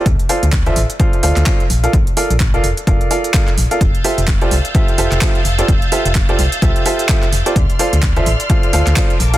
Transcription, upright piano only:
X:1
M:4/4
L:1/16
Q:"Swing 16ths" 1/4=128
K:Dm
V:1 name="Upright piano"
z2 [FAcdf] z2 [FAcde] z2 [FAcdf]2 [FAcdf]2 [FAcdf] z2 [FABdf] | z2 [FABdf] z2 [FABdf] z2 [FABdf]2 [FABdf]2 [FABf] z2 [FABdf] | z2 [FGAce] z2 [FGAcd] z2 [FGAce]2 [FGAce]2 [FAc] z2 [FGAcd] | z2 [FGAce] z2 [FGAcd] z2 [FGAce]2 [FGAce]2 [FGAce] z2 [FGAcd] |
z2 [FAcdf] z2 [FAcde] z2 [FAcdf]2 [FAcdf]2 [FAcdf] z2 [FABdf] |]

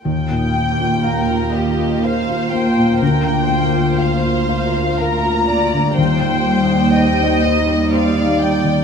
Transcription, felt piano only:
X:1
M:3/4
L:1/16
Q:1/4=61
K:Eb
V:1 name="Felt piano"
E,, B,, B, F f F f F f F B, B,, | D,, D, B, F f F f F f F B, D, | E,, E, G, E c E c E c E G, E, |]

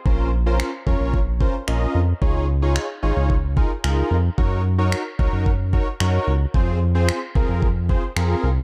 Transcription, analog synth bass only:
X:1
M:4/4
L:1/16
Q:1/4=111
K:Bbm
V:1 name="Analog synth bass" clef=bass
B,,,6 F,, B,,,4- B,,, B,,,2 F,,2 | D,,6 A,,, D,,4- D,, D,,2 F,,2 | G,,6 D,, G,,4- G,, G,,2 D,,2 | F,,6 C,, F,,4- F,, F,,2 C,,2 |]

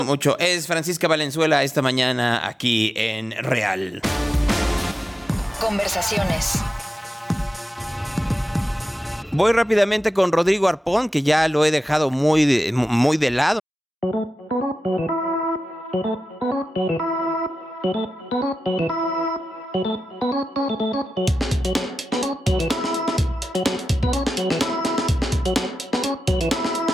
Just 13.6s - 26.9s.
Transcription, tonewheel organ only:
X:1
M:4/4
L:1/16
Q:"Swing 16ths" 1/4=126
K:F#m
V:1 name="Tonewheel organ"
z3 F, A, z2 B, C z F, E, E4 | z3 F, A, z2 B, C z F, E, E4 | z3 F, A, z2 B, C z F, E, E4 | z3 F, A, z2 B, C z C A, A, C z F, |
z3 F, F, z2 B, C z F, E, E4 | z3 F, F, z2 B, C z F, E, E4 | z3 F, F, z2 B, C z F, E, E4 |]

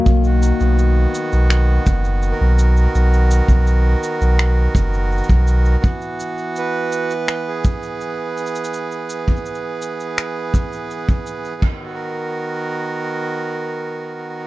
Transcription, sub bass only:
X:1
M:4/4
L:1/16
Q:1/4=83
K:B
V:1 name="Sub bass" clef=bass
B,,,3 B,,,3 z B,,,3 F,,,3 B,,,3 | B,,,3 B,,,3 z B,,,3 F,,,3 B,,,3 | z16 | z16 |
z16 |]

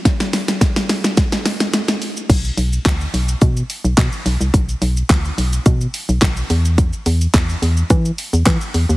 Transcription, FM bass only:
X:1
M:4/4
L:1/16
Q:1/4=107
K:Bm
V:1 name="FM bass" clef=bass
z16 | B,,,2 B,,,2 D,,2 B,,,2 B,,2 z B,,, B,, z B,,, =C,, | B,,,2 B,,,2 D,,2 B,,,2 B,,2 z B,,, B,,,2 E,,2- | E,,2 E,,2 E,,2 E,,2 E,2 z E,, E, z E,, ^D,, |]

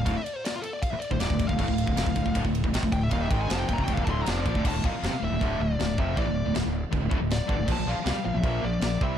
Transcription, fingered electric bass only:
X:1
M:4/4
L:1/16
Q:1/4=157
K:Dm
V:1 name="Fingered electric bass" clef=bass
D,,, z8 z2 D,,, _E,,, D,,, D,,, D,,, | D,,, D,,,2 D,,, F,,, D,,, D,,, D,,, D,,, D,,,2 D,,, ^G,,, D,,, D,,,2 | _E,,,2 ^G,,,2 F,,,2 E,,, F,,, D,,, E,,, D,,,2 F,,,2 B,,, D,,, | D,,, D,,, _E,,, z F,,, z D,,, D,,, D,,,2 D,,,2 D,,,2 F,,,2 |
A,,, D,,,2 D,,, D,,, D,,,2 z D,,, D,,, D,,, D,,,2 z G,,, D,,, | B,,, B,,, B,,, z C,, z B,,, B,,, B,,,2 B,,,2 B,,,2 C,,2 |]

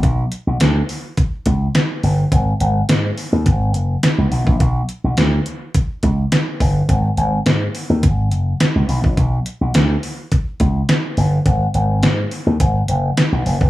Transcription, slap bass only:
X:1
M:4/4
L:1/16
Q:1/4=105
K:B
V:1 name="Slap bass" clef=bass
B,,,2 z B,,, =D,,2 z4 C,,2 z2 =G,,,2 | G,,,2 G,,,2 G,,2 z D,, G,,,2 F,,,2 z C,, B,,, A,,, | B,,,2 z B,,, =D,,2 z4 C,,2 z2 =G,,,2 | G,,,2 G,,,2 G,,2 z D,, G,,,2 F,,,2 z C,, B,,, A,,, |
B,,,2 z B,,, =D,,2 z4 C,,2 z2 =G,,,2 | G,,,2 G,,,2 G,,2 z D,, G,,,2 F,,,2 z B,,, F,,, =G,,, |]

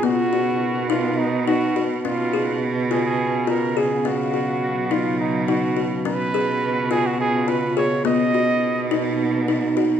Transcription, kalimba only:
X:1
M:7/8
L:1/8
Q:1/4=105
K:Blyd
V:1 name="Kalimba"
B, F2 D2 D F | C G2 E2 E G | C F2 D2 D F | C G2 E2 E G |
B, F2 D2 D F |]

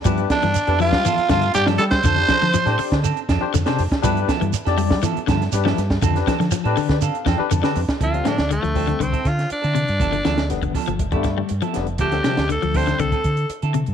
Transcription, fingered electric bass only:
X:1
M:4/4
L:1/16
Q:1/4=121
K:Ddor
V:1 name="Fingered electric bass" clef=bass
G,,2 z G,, z F,,2 G, z2 G,,2 G,,2 G,2 | F,,2 z F, z A,, z D,2 z F,, z F,, z F,, z | G,,2 z G,, z F,,2 G, z2 G,,2 G,,2 G,,2 | F,,2 z F, z A,, z D,2 z F,, z F,, z F,, z |
D,,2 z D,,2 D,,3 C,, z D,2 z D,2 G,, | G,,,2 D,,2 F,,,2 z G,,,2 G,,3 G,, z F,,,2 | D,,2 z D,,2 D,,3 C,, z D,2 z D,2 G,, |]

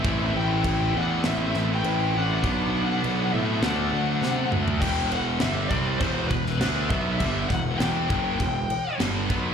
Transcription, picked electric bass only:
X:1
M:4/4
L:1/8
Q:1/4=100
K:Em
V:1 name="Picked electric bass" clef=bass
A,,, A,,, A,,, E,, A,,, A,,, A,,, A,,, | B,,,2 B,,, A,, D,, D,, C, D,, | E,,,2 G,,, C,, E,,, E,,, D,, B,,, | G,,, E,,, E,,, F,,, E,,, z G,,, B,,, |]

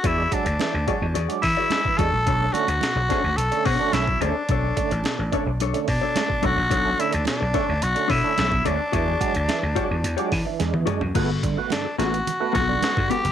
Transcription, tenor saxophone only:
X:1
M:4/4
L:1/16
Q:1/4=108
K:Bdor
V:1 name="Tenor saxophone"
E2 D6 z2 E4 A2- | A2 F6 A2 F2 E2 D2- | D8 z2 D4 F2- | F2 E D D4 F2 E4 D2- |
D12 z4 | z4 D2 F4 F4 =G2 |]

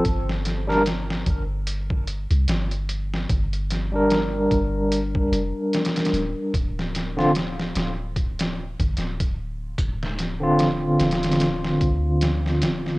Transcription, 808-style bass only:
X:1
M:4/4
L:1/16
Q:"Swing 16ths" 1/4=74
K:Gm
V:1 name="808-style bass" clef=bass
G,,,6 G,,,4- G,,, C,, G,,,4 | G,,,6 G,,,4 F,,, z3 D,,, z | D,,,6 D,,,4- D,,, G,,, D,,,4 | D,,,6 D,,,4 D,,4 D,,,2 |]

